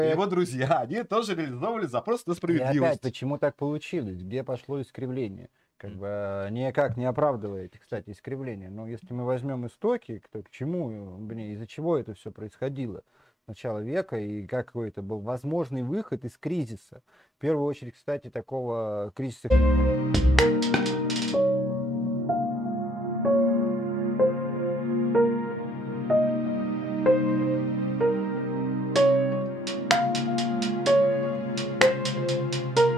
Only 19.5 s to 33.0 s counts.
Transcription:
19.50 19.89 C2 loud
19.50 21.30 C3 medium
19.50 21.30 G3 medium
19.50 21.30 A#3 medium
19.50 21.30 D#4 medium
19.50 19.88 C5 loud
20.14 20.38 C2 loud
20.14 kick loud
20.14 closed hi-hat medium
20.38 21.30 A#4 medium
20.38 finger snap loud
20.38 closed hi-hat medium
20.62 closed hi-hat medium
20.74 cross-stick medium
20.86 closed hi-hat medium
21.10 closed hi-hat medium
21.16 closed hi-hat medium
21.22 closed hi-hat medium
21.28 closed hi-hat medium
21.33 25.11 C#3 medium
21.33 25.11 G#3 medium
21.33 27.01 A#3 medium
21.33 25.11 F4 medium
21.33 21.78 C#5 loud
22.29 23.20 F5 medium
23.25 23.69 C#5 loud
24.19 25.11 C5 medium
25.15 28.92 C3 medium
25.15 28.92 G3 medium
25.15 28.92 D#4 medium
25.15 25.59 A#4 medium
26.10 27.01 D#5 medium
27.05 28.94 C4 medium
27.05 27.50 C5 medium
28.01 28.92 A#4 medium
28.95 32.73 C#3 medium
28.95 32.73 G#3 medium
28.95 30.84 A#3 medium
28.95 32.73 F4 medium
28.95 29.40 C#5 loud
28.95 closed hi-hat medium
29.67 closed hi-hat medium
29.91 30.82 F5 medium
29.91 finger snap loud
29.91 closed hi-hat medium
30.15 closed hi-hat medium
30.38 closed hi-hat medium
30.62 closed hi-hat medium
30.86 32.75 C3 medium
30.86 31.31 C#5 loud
30.86 closed hi-hat medium
31.57 closed hi-hat medium
31.81 32.72 C5 medium
31.81 finger snap loud
31.81 closed hi-hat medium
32.05 closed hi-hat medium
32.29 closed hi-hat medium
32.53 closed hi-hat medium
32.76 32.97 C3 medium
32.76 32.97 G3 medium
32.76 32.97 A#3 medium
32.76 32.97 D#4 medium
32.76 32.97 A#4 medium
32.76 closed hi-hat medium

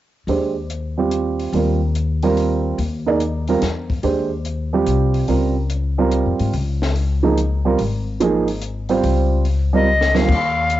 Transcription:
0.27 1.49 D#2 medium
0.27 0.53 G#3 soft
0.27 0.53 D4 soft
0.27 0.53 G4 soft
0.27 0.54 C5 soft
0.27 open hi-hat soft
0.70 closed hi-hat soft
0.98 1.51 G3 soft
0.98 1.51 C4 soft
0.98 1.51 F4 soft
0.98 1.51 G4 soft
1.11 closed hi-hat soft
1.39 open hi-hat soft
1.53 2.74 D#2 medium
1.53 1.79 G3 soft
1.53 1.79 C4 soft
1.53 1.79 F4 soft
1.53 1.79 A#4 soft
1.53 open hi-hat soft
1.95 closed hi-hat soft
2.23 2.76 G3 medium
2.23 2.76 C4 soft
2.23 2.76 F4 soft
2.23 2.76 A#4 medium
2.23 open hi-hat soft
2.37 open hi-hat soft
2.78 3.58 D#2 medium
2.78 open hi-hat soft
3.06 3.19 A#3 medium
3.06 3.19 D#4 soft
3.06 3.19 G#4 medium
3.06 3.20 D5 medium
3.20 closed hi-hat soft
3.48 3.61 G3 soft
3.48 3.61 C4 soft
3.48 3.61 F4 soft
3.48 3.61 A#4 medium
3.48 open hi-hat soft
3.62 4.01 E2 medium
3.62 snare soft
3.62 closed hi-hat soft
3.90 kick soft
3.90 open hi-hat soft
4.03 4.83 D#2 medium
4.03 4.28 G#3 soft
4.03 4.29 D4 soft
4.03 4.29 G4 soft
4.03 4.29 C5 medium
4.03 open hi-hat soft
4.45 closed hi-hat soft
4.73 5.26 G3 soft
4.73 5.26 C4 soft
4.73 5.26 F4 soft
4.73 5.27 G4 medium
4.87 5.26 C2 medium
4.87 closed hi-hat soft
5.14 open hi-hat soft
5.28 6.22 C#2 medium
5.28 5.54 G3 soft
5.28 5.54 C4 soft
5.28 5.54 F4 soft
5.28 5.54 A#4 soft
5.28 open hi-hat soft
5.70 closed hi-hat soft
5.98 6.51 G3 medium
5.98 6.51 C4 soft
5.98 6.52 F4 soft
5.98 6.52 A#4 medium
6.11 closed hi-hat soft
6.26 6.39 F2 soft
6.39 6.53 G#2 medium
6.39 open hi-hat soft
6.53 7.75 C#2 medium
6.53 open hi-hat soft
6.82 snare soft
6.96 open hi-hat soft
7.23 7.36 F3 medium
7.23 7.36 A#3 soft
7.23 7.36 D#4 medium
7.23 7.36 G#4 medium
7.38 closed hi-hat soft
7.65 7.78 G3 medium
7.65 7.78 C4 soft
7.65 7.78 F4 soft
7.65 7.78 A#4 medium
7.78 9.00 G#1 medium
7.78 open hi-hat soft
8.20 8.46 F3 medium
8.20 8.46 A#3 medium
8.20 8.46 D#4 medium
8.20 8.46 G#4 medium
8.20 closed hi-hat soft
8.48 open hi-hat soft
8.62 closed hi-hat soft
8.89 9.43 G3 medium
8.89 9.43 C4 soft
8.89 9.43 F4 soft
8.89 9.43 C5 medium
8.89 open hi-hat soft
9.03 10.25 C#2 medium
9.03 open hi-hat soft
9.45 open hi-hat soft
9.73 9.86 G3 medium
9.73 9.86 C4 medium
9.73 9.86 F4 soft
9.73 9.86 A#4 medium
9.73 10.18 D#5 medium
10.01 snare soft
10.14 10.27 D#2 soft
10.14 10.27 G3 soft
10.14 10.27 C4 soft
10.14 10.28 F4 soft
10.14 10.28 A#4 soft
10.14 10.79 F5 medium
10.14 snare medium
10.28 10.79 D#2 medium
10.28 kick medium
10.28 crash medium
10.70 closed hi-hat soft

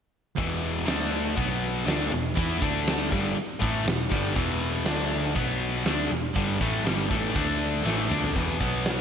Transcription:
0.37 0.85 E1 medium
0.37 0.87 E2 medium
0.37 0.85 B2 medium
0.37 0.86 E3 medium
0.37 kick loud
0.37 open hi-hat medium
0.64 open hi-hat medium
0.86 1.34 D2 medium
0.86 1.36 D3 medium
0.86 1.36 A3 medium
0.86 1.36 D4 medium
0.86 snare loud
0.86 open hi-hat medium
1.12 open hi-hat medium
1.36 1.84 B1 medium
1.36 1.86 B2 medium
1.36 1.86 F#3 medium
1.36 1.86 B3 medium
1.36 kick loud
1.36 open hi-hat medium
1.62 open hi-hat medium
1.86 2.10 D2 medium
1.86 2.11 D3 medium
1.86 2.11 A3 medium
1.86 2.12 D4 medium
1.86 snare loud
1.86 open hi-hat medium
2.11 2.35 E1 medium
2.11 2.32 E2 medium
2.11 2.32 B2 medium
2.11 open hi-hat medium
2.35 2.60 E2 medium
2.35 2.61 E3 medium
2.35 2.61 B3 medium
2.35 2.61 E4 loud
2.35 kick loud
2.35 open hi-hat medium
2.61 3.09 D2 medium
2.61 3.10 D3 medium
2.61 3.11 A3 loud
2.61 3.11 D4 loud
2.61 kick loud
2.61 open hi-hat medium
2.87 snare loud
2.87 open hi-hat medium
3.11 3.35 G1 medium
3.11 3.35 G2 medium
3.11 3.36 D3 medium
3.11 3.36 G3 medium
3.11 kick loud
3.11 open hi-hat medium
3.35 muted distorted electric guitar stroke medium
3.35 muted picked electric bass stroke soft
3.35 open hi-hat medium
3.60 3.85 A1 medium
3.60 3.84 A2 medium
3.60 3.85 E3 medium
3.60 3.86 A3 loud
3.60 kick medium
3.60 open hi-hat medium
3.84 4.09 E1 medium
3.84 4.05 E2 medium
3.84 4.06 B2 medium
3.84 snare loud
3.84 open hi-hat medium
4.09 4.35 G1 loud
4.09 4.34 G2 medium
4.09 4.35 D3 medium
4.09 4.35 G3 loud
4.09 kick loud
4.09 open hi-hat medium
4.34 4.83 E1 loud
4.34 4.84 E2 medium
4.34 4.85 B2 medium
4.34 4.85 E3 loud
4.34 kick loud
4.34 open hi-hat medium
4.61 open hi-hat medium
4.85 5.32 D2 medium
4.85 5.34 D3 medium
4.85 5.35 A3 medium
4.85 5.35 D4 medium
4.85 snare loud
4.85 open hi-hat medium
5.12 open hi-hat medium
5.34 5.82 B1 medium
5.34 5.84 B2 medium
5.34 5.84 F#3 medium
5.34 5.85 B3 medium
5.34 kick loud
5.34 open hi-hat medium
5.61 open hi-hat medium
5.85 6.09 D2 medium
5.85 6.10 D3 medium
5.85 6.10 A3 medium
5.85 6.10 D4 loud
5.85 snare loud
5.85 open hi-hat medium
6.10 6.33 E1 medium
6.10 6.31 E2 medium
6.10 6.31 B2 medium
6.10 open hi-hat medium
6.36 6.59 G1 medium
6.36 6.60 G2 medium
6.36 6.60 D3 medium
6.36 6.60 G3 loud
6.36 kick loud
6.36 open hi-hat medium
6.61 6.84 A1 medium
6.61 6.85 A2 medium
6.61 6.85 E3 medium
6.61 6.85 A3 medium
6.61 kick loud
6.61 open hi-hat medium
6.86 7.09 G1 medium
6.86 7.10 G2 medium
6.86 7.10 D3 medium
6.86 7.10 G3 medium
6.86 snare loud
6.86 open hi-hat medium
7.10 7.34 A1 medium
7.10 7.34 A2 medium
7.10 7.35 E3 medium
7.10 7.35 A3 medium
7.10 kick loud
7.10 open hi-hat medium
7.36 7.82 D2 medium
7.36 7.84 D3 medium
7.36 7.85 A3 medium
7.36 7.85 D4 medium
7.36 kick loud
7.36 open hi-hat medium
7.62 open hi-hat medium
7.84 8.08 A1 medium
7.84 8.09 A2 medium
7.84 8.09 E3 medium
7.84 8.08 A3 medium
7.84 snare medium
8.09 8.33 D2 medium
8.09 8.34 D3 medium
8.09 8.34 A3 medium
8.09 8.34 D4 medium
8.09 mid tom medium
8.24 floor tom medium
8.35 8.59 E1 medium
8.35 8.59 E2 medium
8.35 8.59 B2 medium
8.35 8.59 E3 loud
8.35 kick medium
8.35 open hi-hat medium
8.60 9.01 B1 medium
8.60 9.01 B2 medium
8.60 9.01 F#3 medium
8.60 9.01 B3 medium
8.60 kick medium
8.60 open hi-hat medium
8.86 snare loud
8.86 open hi-hat medium

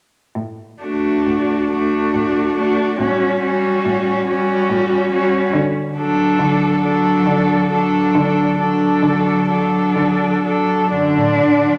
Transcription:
0.35 1.14 A2 soft
0.82 1.70 A3 soft
0.82 1.70 D4 soft
0.82 1.70 F#4 soft
1.27 2.02 A2 soft
1.70 2.56 A3 soft
1.70 2.57 D4 soft
1.70 2.55 F#4 soft
2.14 2.87 A2 soft
2.57 2.99 A3 soft
2.57 2.99 D4 soft
2.57 2.98 F#4 soft
2.99 3.73 A2 soft
2.99 3.42 G3 soft
2.99 3.42 C#4 soft
2.99 3.41 F#4 soft
3.41 4.27 G3 soft
3.41 4.27 C#4 soft
3.41 4.26 F#4 soft
3.85 4.57 A2 soft
4.28 5.10 G3 soft
4.28 5.10 C#4 soft
4.28 5.10 F#4 soft
4.70 5.41 A2 medium
5.12 5.53 G3 soft
5.12 5.53 C#4 soft
5.12 5.54 F#4 soft
5.53 6.28 D3 medium
5.98 6.82 F#3 soft
5.98 6.82 D4 soft
5.98 6.82 A4 soft
6.40 7.14 D3 medium
6.83 7.69 F#3 soft
6.83 7.69 D4 soft
6.83 7.70 A4 soft
7.26 8.02 D3 soft
7.71 8.58 F#3 soft
7.71 8.58 D4 soft
7.71 8.59 A4 soft
8.15 8.91 D3 soft
8.59 9.48 F#3 soft
8.59 9.47 D4 soft
8.59 9.48 A4 soft
9.03 9.82 D3 soft
9.49 10.43 F#3 soft
9.49 10.43 D4 soft
9.49 10.43 A4 soft
9.96 10.79 D3 soft
10.45 10.92 F#3 soft
10.45 10.91 D4 soft
10.45 10.92 A4 soft
10.91 11.18 F#2 soft
10.91 11.72 D3 soft
10.91 11.79 D4 soft
10.91 11.79 D4 medium
11.16 11.42 A2 soft
11.40 11.66 D3 soft
11.65 11.79 F#3 soft

